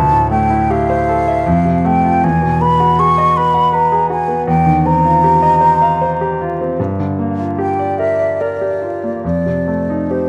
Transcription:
0.00 1.43 D2 medium
0.00 0.30 A5 medium
0.12 0.43 A2 soft
0.31 0.62 A3 soft
0.31 0.72 G5 medium
0.50 0.81 E4 soft
0.70 1.01 G4 soft
0.70 1.88 F5 medium
0.90 1.20 C5 soft
1.09 1.40 A4 soft
1.28 1.47 E5 soft
1.46 2.21 F2 medium
1.65 1.97 C3 soft
1.85 2.16 A3 soft
1.85 2.25 G5 medium
2.03 2.23 F4 soft
2.23 4.44 E2 medium
2.23 2.63 G#5 medium
2.42 2.73 B2 soft
2.61 2.92 B3 soft
2.61 3.01 B5 medium
2.80 3.11 F#4 soft
2.99 3.29 G#4 soft
2.99 3.38 C#6 medium
3.18 3.48 D#5 soft
3.37 3.67 B4 soft
3.37 3.76 B5 medium
3.54 3.85 F#5 soft
3.72 4.03 B4 soft
3.72 4.10 A#5 medium
3.92 4.22 G#4 soft
4.10 4.40 F#4 soft
4.10 4.47 G#5 medium
4.28 4.47 B3 soft
4.47 6.74 E2 medium
4.47 4.88 G5 medium
4.66 4.97 D#3 soft
4.86 5.16 C4 soft
4.86 6.40 A#5 medium
5.05 5.35 F4 soft
5.24 5.54 G4 soft
5.42 5.73 D#5 soft
5.61 5.92 C5 soft
5.81 6.12 F5 soft
6.02 6.32 C5 soft
6.21 6.52 G4 soft
6.41 6.72 F4 soft
6.61 6.80 C4 soft
6.80 9.20 G2 soft
7.00 7.30 D3 soft
7.19 7.50 A#3 soft
7.39 7.70 F4 soft
7.58 7.90 G4 soft
7.58 8.00 G5 medium
7.79 8.11 D5 soft
7.98 8.31 A#4 soft
7.98 8.43 E5 medium
8.19 8.52 D5 soft
8.41 8.73 A#4 soft
8.41 9.24 D5 medium
8.61 8.94 G4 soft
8.82 9.15 F4 soft
9.03 9.24 A#3 soft
9.24 10.29 F2 soft
9.24 10.12 D5 medium
9.46 9.80 C3 soft
9.68 10.02 A3 soft
9.90 10.24 D#4 soft
10.11 10.29 G4 soft
10.11 10.29 C5 medium

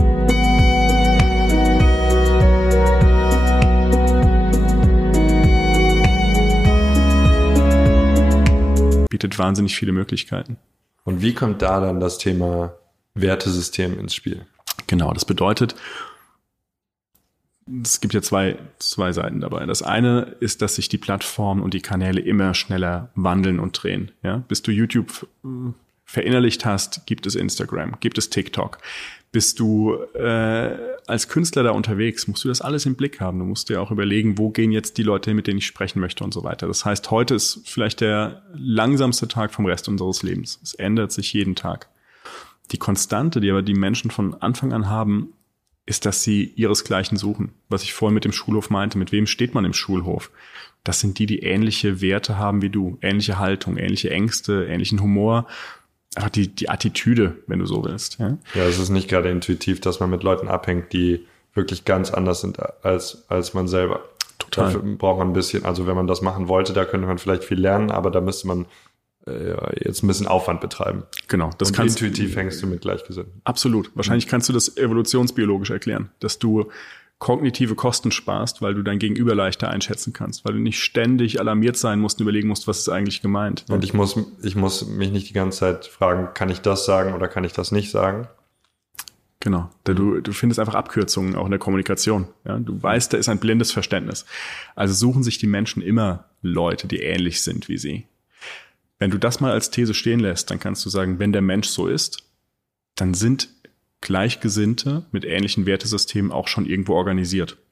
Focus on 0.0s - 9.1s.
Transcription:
0.00 1.77 G#1 medium
0.00 4.18 D#3 medium
0.00 0.15 F#3 medium
0.00 6.61 F#3 medium
0.00 1.76 G#3 medium
0.00 0.28 B3 medium
0.00 9.03 B3 medium
0.00 6.61 F#4 medium
0.28 0.46 B3 loud
0.28 1.82 F#5 loud
0.28 shaker medium
0.44 shaker soft
0.58 0.87 F#3 medium
0.58 kick loud
0.58 shaker soft
0.89 1.06 B3 medium
0.89 shaker medium
1.04 shaker soft
1.19 1.48 F#3 loud
1.19 finger snap medium
1.19 kick loud
1.19 shaker soft
1.49 1.78 D#4 loud
1.49 shaker medium
1.65 shaker soft
1.80 4.19 B1 medium
1.80 2.09 F#3 medium
1.80 4.20 A#4 medium
1.80 2.43 D#5 loud
1.80 kick medium
1.80 shaker soft
2.10 2.39 F#4 loud
2.10 shaker medium
2.26 shaker soft
2.40 2.69 F#3 medium
2.40 3.03 C#5 medium
2.40 kick medium
2.40 shaker soft
2.71 3.00 A#4 medium
2.71 shaker medium
2.86 shaker soft
3.01 3.19 F#3 medium
3.01 3.92 D#5 medium
3.01 kick loud
3.01 shaker soft
3.31 3.60 B3 medium
3.31 shaker medium
3.47 shaker soft
3.62 3.79 F#3 medium
3.62 finger snap medium
3.62 kick loud
3.62 shaker soft
3.92 4.09 B3 medium
3.92 shaker medium
4.08 shaker soft
4.22 6.62 G#1 medium
4.22 6.62 D#3 medium
4.22 4.51 F#3 medium
4.22 9.07 G#3 medium
4.22 kick medium
4.22 shaker soft
4.53 4.70 B3 medium
4.53 shaker medium
4.68 shaker soft
4.83 5.12 F#3 loud
4.83 kick medium
4.83 shaker soft
5.14 5.42 D#4 loud
5.14 6.68 F#5 loud
5.14 shaker medium
5.29 shaker soft
5.44 5.73 F#3 medium
5.44 kick medium
5.44 shaker soft
5.74 6.03 F#4 loud
5.74 shaker medium
5.89 shaker soft
6.04 6.33 F#3 medium
6.04 finger snap medium
6.04 kick loud
6.04 shaker soft
6.35 6.63 G#4 medium
6.35 shaker medium
6.50 shaker soft
6.64 9.04 C#2 medium
6.64 9.05 C#3 medium
6.64 9.05 E3 medium
6.64 6.82 G#3 medium
6.64 9.05 E4 medium
6.64 7.59 D#5 loud
6.64 kick loud
6.64 shaker soft
6.95 7.24 C#4 medium
6.95 shaker medium
7.10 shaker soft
7.25 7.43 G#3 medium
7.25 kick loud
7.25 shaker soft
7.55 7.73 C#4 loud
7.55 8.47 C#5 medium
7.55 shaker medium
7.71 shaker soft
7.86 8.15 G#3 medium
7.86 kick loud
7.86 shaker soft
8.16 8.45 C#4 medium
8.16 shaker medium
8.31 shaker soft
8.46 8.64 G#3 medium
8.46 finger snap medium
8.46 kick loud
8.46 shaker soft
8.76 8.94 G#4 medium
8.76 shaker medium
8.92 shaker soft

